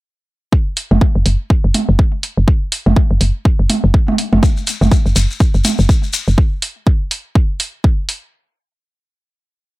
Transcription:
0.53 kick
0.77 open hi-hat
0.91 F#1, high tom
1.01 kick
1.15 F#1
1.26 F#1, open hi-hat
1.50 kick
1.64 F#1
1.74 open hi-hat, high tom
1.89 F#1
1.99 kick
2.23 open hi-hat
2.37 F#1
2.48 kick
2.72 open hi-hat
2.86 F#1, high tom
2.96 kick
3.11 F#1
3.21 F#1, open hi-hat
3.45 kick
3.59 F#1
3.70 open hi-hat, high tom
3.84 F#1
3.94 kick
4.08 high tom
4.18 open hi-hat
4.33 F#1, high tom
4.43 kick, shekere
4.57 shekere
4.67 open hi-hat, shekere
4.81 F#1, high tom, shekere
4.92 kick, shekere
5.06 F#1, shekere
5.16 F#1, open hi-hat, shekere
5.30 shekere
5.40 kick, shekere
5.54 F#1, shekere
5.64 open hi-hat, high tom, shekere
5.78 F#1, shekere
5.89 kick, shekere
6.03 shekere
6.13 open hi-hat, shekere
6.28 F#1, shekere
6.38 kick
6.62 open hi-hat
6.87 kick
7.11 open hi-hat
7.35 kick
7.60 open hi-hat
7.84 kick
8.09 open hi-hat

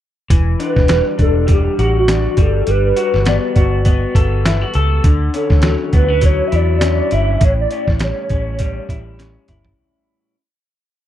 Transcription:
0.30 E1 E3, kick, closed hi-hat
0.60 D4, closed hi-hat
0.64 B4
0.76 E1, kick, snare
0.88 G3, snare, closed hi-hat
1.18 E1 D4 A4, kick, closed hi-hat
1.47 G3, kick, closed hi-hat
1.53 G4
1.79 A1 F#4, closed hi-hat
1.99 F#4
2.08 D4, snare, closed hi-hat
2.37 G1 G3, kick, closed hi-hat
2.41 A4
2.67 G1 G3 B4, closed hi-hat
2.96 F#4 B4, closed hi-hat
3.14 G1, snare
3.25 B3 D5, snare, closed hi-hat
3.56 G1 F#4, kick, closed hi-hat
3.85 B3, kick, closed hi-hat
4.15 G1 A4, kick, closed hi-hat
4.46 E4, snare, closed hi-hat
4.62 F#4
4.74 C#2 A4, closed hi-hat
5.04 D2 D3, kick, closed hi-hat
5.34 C#4 A4, closed hi-hat
5.50 D2, kick, snare
5.62 F#3, snare, closed hi-hat
5.93 D2 B3 B4, kick, closed hi-hat
6.08 C#4
6.21 F#3 C#5, kick, closed hi-hat
6.48 E5
6.52 E2 E4 D5, closed hi-hat
6.81 C#4, snare, closed hi-hat
7.11 G1 E4 E5, closed hi-hat
7.41 A1 A2 C#5, kick, closed hi-hat
7.61 D5
7.71 C#4, closed hi-hat
7.75 D5
7.88 A1, kick, snare
8.00 G3, snare, closed hi-hat
8.04 C#5
8.30 A1 C#4, kick, closed hi-hat
8.59 G3, kick, closed hi-hat
8.89 A1 E4, kick, closed hi-hat
9.19 C#4, snare, closed hi-hat
9.48 G1 E4, closed hi-hat, mid tom
9.65 floor tom

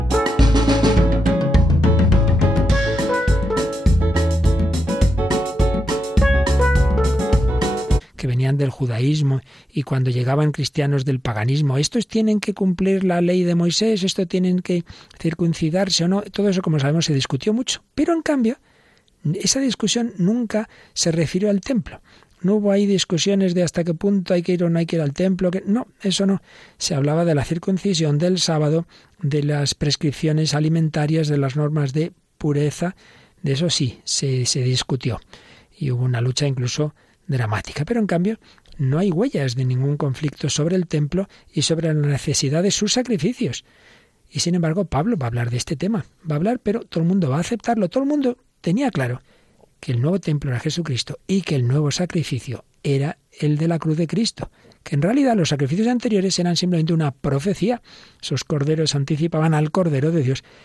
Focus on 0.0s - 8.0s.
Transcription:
Already playing: B1 B4
0.10 B3 C#4 E4 G#4 A4, closed hi-hat
0.26 cross-stick, closed hi-hat
0.39 A1, kick, snare
0.54 C#4 E4 A4, snare
0.68 C#4 E4 A4, snare
0.83 C#4 E4 A4, snare, high conga, low conga
0.97 C#4 E4 A4, kick, high tom
1.12 high tom
1.25 C#4 E4 G#4, high tom, high conga, low conga
1.41 mid tom
1.54 E2, kick, mid tom, high conga
1.70 mid tom
1.83 C#4 E4 A4, mid tom
1.99 mid tom, high conga
2.12 C#4 E4 G#4, kick, mid tom
2.27 E1, floor tom, high conga
2.41 F#1 C#4 E4 G#4, floor tom, low conga
2.56 G#1, floor tom, low conga
2.69 A1 C#5, kick, crash, low conga
2.85 C#4 E4 A4
2.98 C#4 E4 A4, cross-stick, closed hi-hat, high conga, low conga
3.09 B4
3.13 closed hi-hat
3.28 C#4 E4 A4, kick, closed hi-hat
3.43 high conga
3.50 A4
3.56 C#4 E4 A4, cross-stick, closed hi-hat, low conga
3.72 closed hi-hat
3.86 E2, kick, closed hi-hat, high conga
4.00 C#4 E4 A4
4.14 E2 C#4 E4 A4, cross-stick, closed hi-hat
4.31 closed hi-hat
4.43 C#4 E4 A4, kick, closed hi-hat
4.59 high conga
4.73 closed hi-hat, low conga
4.87 C#4 E4 B4, closed hi-hat, high conga
5.01 F#1, kick, closed hi-hat, low conga
5.17 C#4 F#4 A4
5.30 C#4 F#4 A4, cross-stick, closed hi-hat, high conga, low conga
5.45 closed hi-hat
5.59 C#4 F#4 A4, kick, closed hi-hat
5.74 high conga
5.88 C#4 F#4 A4, cross-stick, closed hi-hat, low conga
6.03 closed hi-hat
6.17 C#2, kick, closed hi-hat, high conga
6.22 C#5
6.33 C#4 F#4 G#4
6.46 C#2 C#4 F#4 A4, cross-stick, closed hi-hat
6.59 B4, closed hi-hat
6.75 C#4 F#4 G#4, kick, closed hi-hat
6.90 high conga
6.98 A4
7.04 A4, closed hi-hat, low conga
7.14 A4
7.19 C#4 F#4 G#4 A4, closed hi-hat, high conga
7.29 B1 A4, kick, closed hi-hat, low conga
7.37 A4
7.43 A4
7.48 D#4 F#4 A4 B4
7.58 D#4 F#4 A4, cross-stick, closed hi-hat
7.62 A4 B4, high conga, low conga
7.74 A4, closed hi-hat
7.81 A4
7.88 D#4 F#4 A4 B4, kick, closed hi-hat
7.96 A4

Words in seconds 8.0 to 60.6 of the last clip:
que venían del judaísmo y cuando llegaban cristianos del paganismo, estos tienen que cumplir la ley de Moisés, estos tienen que circuncidarse o no, todo eso como sabemos se discutió mucho, pero en cambio esa discusión nunca se refirió al templo. No hubo ahí discusiones de hasta qué punto hay que ir o no hay que ir al templo. Que... No, eso no. Se hablaba de la circuncisión, del sábado, de las prescripciones alimentarias, de las normas de pureza, de eso sí, se, se discutió y hubo una lucha incluso dramática. Pero en cambio, no hay huellas de ningún conflicto sobre el templo y sobre la necesidad de sus sacrificios. Y sin embargo, Pablo va a hablar de este tema. Va a hablar, pero todo el mundo va a aceptarlo. Todo el mundo tenía claro que el nuevo templo era Jesucristo y que el nuevo sacrificio era el de la cruz de Cristo, que en realidad los sacrificios anteriores eran simplemente una profecía. Sus corderos anticipaban al Cordero de Dios